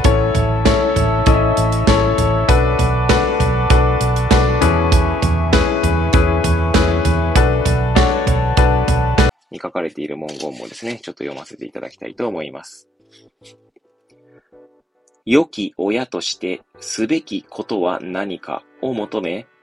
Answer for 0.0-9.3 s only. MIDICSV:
0, 0, Header, 1, 5, 480
1, 0, Start_track
1, 0, Tempo, 609137
1, 38, Time_signature, 4, 2, 24, 8
1, 7324, End_track
2, 0, Start_track
2, 0, Title_t, "Glass harmonica"
2, 0, Program_c, 0, 92
2, 37, Note_on_c, 0, 73, 68
2, 38, Note_on_c, 0, 81, 58
2, 40, Note_on_c, 0, 76, 60
2, 40, Note_on_c, 0, 88, 73
2, 1938, Note_off_c, 0, 73, 0
2, 1939, Note_off_c, 0, 76, 0
2, 1939, Note_off_c, 0, 81, 0
2, 1940, Note_off_c, 0, 88, 0
2, 1954, Note_on_c, 0, 86, 72
2, 1955, Note_on_c, 0, 78, 64
2, 1955, Note_on_c, 0, 81, 61
2, 1958, Note_on_c, 0, 71, 67
2, 3619, Note_off_c, 0, 78, 0
2, 3619, Note_off_c, 0, 81, 0
2, 3619, Note_off_c, 0, 86, 0
2, 3636, Note_on_c, 0, 85, 55
2, 3638, Note_on_c, 0, 80, 53
2, 3639, Note_on_c, 0, 76, 54
2, 5774, Note_off_c, 0, 85, 0
2, 5775, Note_off_c, 0, 76, 0
2, 5775, Note_off_c, 0, 80, 0
2, 5799, Note_on_c, 0, 78, 57
2, 5800, Note_on_c, 0, 81, 62
2, 7324, Note_off_c, 0, 71, 0
2, 7324, Note_off_c, 0, 78, 0
2, 7324, Note_off_c, 0, 81, 0
2, 7324, End_track
3, 0, Start_track
3, 0, Title_t, "Grand piano"
3, 0, Program_c, 1, 0
3, 0, Control_c, 1, 64, 127
3, 34, Note_on_c, 1, 61, 77
3, 34, Note_on_c, 1, 64, 70
3, 38, Note_on_c, 1, 69, 73
3, 41, Note_on_c, 1, 73, 91
3, 47, Control_c, 1, 64, 0
3, 199, Control_c, 1, 64, 127
3, 436, Note_off_c, 1, 61, 0
3, 436, Note_off_c, 1, 64, 0
3, 438, Note_off_c, 1, 69, 0
3, 440, Note_off_c, 1, 73, 0
3, 512, Note_on_c, 1, 61, 87
3, 516, Note_on_c, 1, 64, 73
3, 518, Note_on_c, 1, 69, 82
3, 519, Note_on_c, 1, 73, 90
3, 915, Note_off_c, 1, 61, 0
3, 917, Note_off_c, 1, 64, 0
3, 918, Note_off_c, 1, 69, 0
3, 919, Note_off_c, 1, 73, 0
3, 998, Note_on_c, 1, 61, 81
3, 999, Note_on_c, 1, 64, 67
3, 1003, Note_on_c, 1, 69, 69
3, 1005, Note_on_c, 1, 75, 67
3, 1053, Note_off_c, 1, 75, 0
3, 1059, Note_on_c, 1, 76, 78
3, 1398, Note_off_c, 1, 61, 0
3, 1399, Note_off_c, 1, 64, 0
3, 1401, Note_off_c, 1, 69, 0
3, 1428, Note_off_c, 1, 76, 0
3, 1476, Note_on_c, 1, 61, 75
3, 1479, Note_on_c, 1, 64, 82
3, 1482, Note_on_c, 1, 69, 77
3, 1486, Note_on_c, 1, 73, 93
3, 1877, Note_off_c, 1, 61, 0
3, 1879, Note_off_c, 1, 64, 0
3, 1880, Note_off_c, 1, 69, 0
3, 1882, Note_off_c, 1, 73, 0
3, 1955, Note_on_c, 1, 62, 80
3, 1956, Note_on_c, 1, 66, 72
3, 1959, Note_on_c, 1, 69, 72
3, 1962, Note_on_c, 1, 71, 93
3, 1968, Control_c, 1, 64, 0
3, 2094, Control_c, 1, 64, 127
3, 2356, Note_off_c, 1, 62, 0
3, 2357, Note_off_c, 1, 66, 0
3, 2358, Note_off_c, 1, 69, 0
3, 2360, Note_off_c, 1, 71, 0
3, 2437, Note_on_c, 1, 62, 84
3, 2440, Note_on_c, 1, 66, 80
3, 2440, Note_on_c, 1, 69, 80
3, 2443, Note_on_c, 1, 71, 90
3, 2837, Note_off_c, 1, 62, 0
3, 2839, Note_off_c, 1, 66, 0
3, 2839, Note_off_c, 1, 69, 0
3, 2840, Note_off_c, 1, 71, 0
3, 2914, Note_on_c, 1, 62, 75
3, 2916, Note_on_c, 1, 66, 69
3, 2918, Note_on_c, 1, 69, 73
3, 2923, Note_on_c, 1, 71, 82
3, 3316, Note_off_c, 1, 62, 0
3, 3317, Note_off_c, 1, 66, 0
3, 3318, Note_off_c, 1, 69, 0
3, 3320, Note_off_c, 1, 71, 0
3, 3392, Note_on_c, 1, 62, 82
3, 3394, Note_on_c, 1, 66, 72
3, 3398, Note_on_c, 1, 69, 75
3, 3399, Note_on_c, 1, 71, 82
3, 3627, Note_off_c, 1, 71, 0
3, 3633, Note_on_c, 1, 61, 82
3, 3634, Note_off_c, 1, 62, 0
3, 3636, Note_off_c, 1, 66, 0
3, 3636, Note_on_c, 1, 64, 68
3, 3636, Note_on_c, 1, 68, 76
3, 3637, Note_off_c, 1, 69, 0
3, 3637, Note_on_c, 1, 47, 67
3, 3639, Note_on_c, 1, 71, 85
3, 3646, Control_c, 1, 64, 0
3, 3766, Control_c, 1, 64, 127
3, 4235, Note_off_c, 1, 61, 0
3, 4237, Note_off_c, 1, 64, 0
3, 4237, Note_off_c, 1, 68, 0
3, 4238, Note_off_c, 1, 71, 0
3, 4325, Note_off_c, 1, 47, 0
3, 4353, Note_on_c, 1, 61, 79
3, 4354, Note_on_c, 1, 64, 74
3, 4359, Note_on_c, 1, 68, 75
3, 4359, Note_on_c, 1, 71, 98
3, 4755, Note_off_c, 1, 61, 0
3, 4756, Note_off_c, 1, 64, 0
3, 4758, Note_off_c, 1, 68, 0
3, 4758, Note_off_c, 1, 71, 0
3, 4832, Note_on_c, 1, 61, 76
3, 4835, Note_on_c, 1, 64, 70
3, 4839, Note_on_c, 1, 68, 68
3, 4839, Note_on_c, 1, 71, 83
3, 5234, Note_off_c, 1, 61, 0
3, 5236, Note_off_c, 1, 64, 0
3, 5238, Note_off_c, 1, 68, 0
3, 5238, Note_off_c, 1, 71, 0
3, 5310, Note_on_c, 1, 61, 78
3, 5314, Note_on_c, 1, 64, 75
3, 5318, Note_on_c, 1, 68, 68
3, 5320, Note_on_c, 1, 71, 91
3, 5713, Note_off_c, 1, 61, 0
3, 5715, Note_off_c, 1, 64, 0
3, 5717, Note_off_c, 1, 68, 0
3, 5718, Note_off_c, 1, 71, 0
3, 5794, Note_on_c, 1, 62, 79
3, 5798, Note_on_c, 1, 66, 67
3, 5801, Note_on_c, 1, 69, 75
3, 5803, Note_on_c, 1, 71, 85
3, 5806, Control_c, 1, 64, 0
3, 5956, Control_c, 1, 64, 127
3, 6195, Note_off_c, 1, 62, 0
3, 6197, Note_off_c, 1, 66, 0
3, 6199, Note_off_c, 1, 69, 0
3, 6199, Note_off_c, 1, 71, 0
3, 6266, Note_on_c, 1, 62, 82
3, 6270, Note_on_c, 1, 66, 80
3, 6273, Note_on_c, 1, 69, 74
3, 6274, Note_on_c, 1, 73, 88
3, 6671, Note_off_c, 1, 62, 0
3, 6673, Note_off_c, 1, 66, 0
3, 6674, Note_off_c, 1, 69, 0
3, 6675, Note_off_c, 1, 73, 0
3, 6754, Note_on_c, 1, 62, 79
3, 6756, Note_on_c, 1, 66, 68
3, 6758, Note_on_c, 1, 69, 66
3, 6762, Note_on_c, 1, 71, 81
3, 7155, Note_off_c, 1, 62, 0
3, 7155, Note_off_c, 1, 66, 0
3, 7156, Note_off_c, 1, 69, 0
3, 7158, Note_off_c, 1, 71, 0
3, 7231, Note_on_c, 1, 62, 87
3, 7234, Note_on_c, 1, 66, 75
3, 7236, Note_on_c, 1, 69, 70
3, 7238, Note_on_c, 1, 71, 93
3, 7324, Note_off_c, 1, 62, 0
3, 7324, Note_off_c, 1, 66, 0
3, 7324, Note_off_c, 1, 69, 0
3, 7324, Note_off_c, 1, 71, 0
3, 7324, End_track
4, 0, Start_track
4, 0, Title_t, "Fingered electric bass"
4, 0, Program_c, 2, 33
4, 39, Note_on_c, 2, 33, 83
4, 235, Note_off_c, 2, 33, 0
4, 278, Note_on_c, 2, 33, 86
4, 573, Note_off_c, 2, 33, 0
4, 759, Note_on_c, 2, 33, 81
4, 955, Note_off_c, 2, 33, 0
4, 997, Note_on_c, 2, 33, 87
4, 1194, Note_off_c, 2, 33, 0
4, 1242, Note_on_c, 2, 33, 87
4, 1437, Note_off_c, 2, 33, 0
4, 1478, Note_on_c, 2, 33, 97
4, 1675, Note_off_c, 2, 33, 0
4, 1718, Note_on_c, 2, 33, 81
4, 1915, Note_off_c, 2, 33, 0
4, 1961, Note_on_c, 2, 35, 84
4, 2157, Note_off_c, 2, 35, 0
4, 2205, Note_on_c, 2, 35, 88
4, 2497, Note_off_c, 2, 35, 0
4, 2679, Note_on_c, 2, 35, 89
4, 2875, Note_off_c, 2, 35, 0
4, 2919, Note_on_c, 2, 35, 79
4, 3115, Note_off_c, 2, 35, 0
4, 3158, Note_on_c, 2, 35, 88
4, 3354, Note_off_c, 2, 35, 0
4, 3397, Note_on_c, 2, 35, 86
4, 3594, Note_off_c, 2, 35, 0
4, 3641, Note_on_c, 2, 40, 91
4, 4033, Note_off_c, 2, 40, 0
4, 4125, Note_on_c, 2, 40, 86
4, 4417, Note_off_c, 2, 40, 0
4, 4596, Note_on_c, 2, 40, 85
4, 4793, Note_off_c, 2, 40, 0
4, 4837, Note_on_c, 2, 40, 82
4, 5033, Note_off_c, 2, 40, 0
4, 5081, Note_on_c, 2, 40, 82
4, 5276, Note_off_c, 2, 40, 0
4, 5315, Note_on_c, 2, 40, 89
4, 5513, Note_off_c, 2, 40, 0
4, 5557, Note_on_c, 2, 40, 76
4, 5754, Note_off_c, 2, 40, 0
4, 5795, Note_on_c, 2, 35, 85
4, 5992, Note_off_c, 2, 35, 0
4, 6034, Note_on_c, 2, 35, 84
4, 6329, Note_off_c, 2, 35, 0
4, 6513, Note_on_c, 2, 35, 80
4, 6710, Note_off_c, 2, 35, 0
4, 6756, Note_on_c, 2, 35, 87
4, 6952, Note_off_c, 2, 35, 0
4, 6993, Note_on_c, 2, 35, 85
4, 7191, Note_off_c, 2, 35, 0
4, 7235, Note_on_c, 2, 35, 92
4, 7324, Note_off_c, 2, 35, 0
4, 7324, End_track
5, 0, Start_track
5, 0, Title_t, "Drums"
5, 33, Note_on_c, 9, 42, 79
5, 37, Note_on_c, 9, 36, 103
5, 112, Note_off_c, 9, 42, 0
5, 116, Note_off_c, 9, 36, 0
5, 273, Note_on_c, 9, 43, 54
5, 275, Note_on_c, 9, 42, 70
5, 351, Note_off_c, 9, 43, 0
5, 354, Note_off_c, 9, 42, 0
5, 516, Note_on_c, 9, 38, 101
5, 519, Note_on_c, 9, 36, 99
5, 519, Note_on_c, 9, 42, 64
5, 595, Note_off_c, 9, 38, 0
5, 597, Note_off_c, 9, 36, 0
5, 598, Note_off_c, 9, 42, 0
5, 758, Note_on_c, 9, 43, 56
5, 760, Note_on_c, 9, 42, 58
5, 836, Note_off_c, 9, 43, 0
5, 839, Note_off_c, 9, 42, 0
5, 993, Note_on_c, 9, 42, 61
5, 998, Note_on_c, 9, 36, 100
5, 1072, Note_off_c, 9, 42, 0
5, 1077, Note_off_c, 9, 36, 0
5, 1237, Note_on_c, 9, 42, 61
5, 1316, Note_off_c, 9, 42, 0
5, 1358, Note_on_c, 9, 42, 54
5, 1437, Note_off_c, 9, 42, 0
5, 1476, Note_on_c, 9, 36, 87
5, 1476, Note_on_c, 9, 38, 97
5, 1476, Note_on_c, 9, 42, 77
5, 1555, Note_off_c, 9, 36, 0
5, 1555, Note_off_c, 9, 38, 0
5, 1555, Note_off_c, 9, 42, 0
5, 1719, Note_on_c, 9, 42, 63
5, 1719, Note_on_c, 9, 43, 52
5, 1798, Note_off_c, 9, 42, 0
5, 1798, Note_off_c, 9, 43, 0
5, 1960, Note_on_c, 9, 36, 92
5, 1961, Note_on_c, 9, 42, 80
5, 2038, Note_off_c, 9, 36, 0
5, 2040, Note_off_c, 9, 42, 0
5, 2198, Note_on_c, 9, 43, 58
5, 2200, Note_on_c, 9, 42, 64
5, 2277, Note_off_c, 9, 43, 0
5, 2279, Note_off_c, 9, 42, 0
5, 2437, Note_on_c, 9, 38, 103
5, 2440, Note_on_c, 9, 36, 110
5, 2440, Note_on_c, 9, 42, 73
5, 2516, Note_off_c, 9, 38, 0
5, 2518, Note_off_c, 9, 36, 0
5, 2519, Note_off_c, 9, 42, 0
5, 2679, Note_on_c, 9, 43, 59
5, 2681, Note_on_c, 9, 42, 65
5, 2758, Note_off_c, 9, 43, 0
5, 2760, Note_off_c, 9, 42, 0
5, 2916, Note_on_c, 9, 42, 70
5, 2918, Note_on_c, 9, 36, 109
5, 2994, Note_off_c, 9, 42, 0
5, 2997, Note_off_c, 9, 36, 0
5, 3157, Note_on_c, 9, 42, 67
5, 3236, Note_off_c, 9, 42, 0
5, 3280, Note_on_c, 9, 42, 48
5, 3359, Note_off_c, 9, 42, 0
5, 3394, Note_on_c, 9, 42, 81
5, 3395, Note_on_c, 9, 38, 94
5, 3396, Note_on_c, 9, 36, 84
5, 3473, Note_off_c, 9, 38, 0
5, 3473, Note_off_c, 9, 42, 0
5, 3475, Note_off_c, 9, 36, 0
5, 3638, Note_on_c, 9, 42, 66
5, 3638, Note_on_c, 9, 43, 51
5, 3717, Note_off_c, 9, 42, 0
5, 3717, Note_off_c, 9, 43, 0
5, 3877, Note_on_c, 9, 36, 96
5, 3878, Note_on_c, 9, 42, 81
5, 3956, Note_off_c, 9, 36, 0
5, 3957, Note_off_c, 9, 42, 0
5, 4116, Note_on_c, 9, 43, 65
5, 4119, Note_on_c, 9, 42, 65
5, 4195, Note_off_c, 9, 43, 0
5, 4198, Note_off_c, 9, 42, 0
5, 4356, Note_on_c, 9, 38, 100
5, 4359, Note_on_c, 9, 36, 103
5, 4360, Note_on_c, 9, 42, 67
5, 4435, Note_off_c, 9, 38, 0
5, 4437, Note_off_c, 9, 36, 0
5, 4438, Note_off_c, 9, 42, 0
5, 4597, Note_on_c, 9, 43, 59
5, 4599, Note_on_c, 9, 42, 65
5, 4676, Note_off_c, 9, 43, 0
5, 4678, Note_off_c, 9, 42, 0
5, 4829, Note_on_c, 9, 42, 66
5, 4836, Note_on_c, 9, 36, 105
5, 4908, Note_off_c, 9, 42, 0
5, 4915, Note_off_c, 9, 36, 0
5, 5076, Note_on_c, 9, 43, 63
5, 5077, Note_on_c, 9, 42, 66
5, 5155, Note_off_c, 9, 43, 0
5, 5156, Note_off_c, 9, 42, 0
5, 5312, Note_on_c, 9, 42, 80
5, 5313, Note_on_c, 9, 38, 96
5, 5315, Note_on_c, 9, 36, 90
5, 5391, Note_off_c, 9, 38, 0
5, 5391, Note_off_c, 9, 42, 0
5, 5394, Note_off_c, 9, 36, 0
5, 5555, Note_on_c, 9, 42, 66
5, 5555, Note_on_c, 9, 43, 58
5, 5634, Note_off_c, 9, 42, 0
5, 5634, Note_off_c, 9, 43, 0
5, 5796, Note_on_c, 9, 36, 92
5, 5796, Note_on_c, 9, 42, 83
5, 5875, Note_off_c, 9, 36, 0
5, 5875, Note_off_c, 9, 42, 0
5, 6032, Note_on_c, 9, 43, 61
5, 6034, Note_on_c, 9, 42, 69
5, 6110, Note_off_c, 9, 43, 0
5, 6113, Note_off_c, 9, 42, 0
5, 6276, Note_on_c, 9, 38, 103
5, 6277, Note_on_c, 9, 36, 109
5, 6279, Note_on_c, 9, 42, 70
5, 6354, Note_off_c, 9, 38, 0
5, 6355, Note_off_c, 9, 36, 0
5, 6357, Note_off_c, 9, 42, 0
5, 6517, Note_on_c, 9, 43, 63
5, 6519, Note_on_c, 9, 42, 63
5, 6596, Note_off_c, 9, 43, 0
5, 6598, Note_off_c, 9, 42, 0
5, 6753, Note_on_c, 9, 42, 72
5, 6756, Note_on_c, 9, 36, 111
5, 6832, Note_off_c, 9, 42, 0
5, 6835, Note_off_c, 9, 36, 0
5, 6997, Note_on_c, 9, 43, 66
5, 6999, Note_on_c, 9, 42, 62
5, 7076, Note_off_c, 9, 43, 0
5, 7077, Note_off_c, 9, 42, 0
5, 7235, Note_on_c, 9, 36, 87
5, 7238, Note_on_c, 9, 38, 94
5, 7238, Note_on_c, 9, 42, 80
5, 7313, Note_off_c, 9, 36, 0
5, 7316, Note_off_c, 9, 42, 0
5, 7317, Note_off_c, 9, 38, 0
5, 7324, End_track
0, 0, End_of_file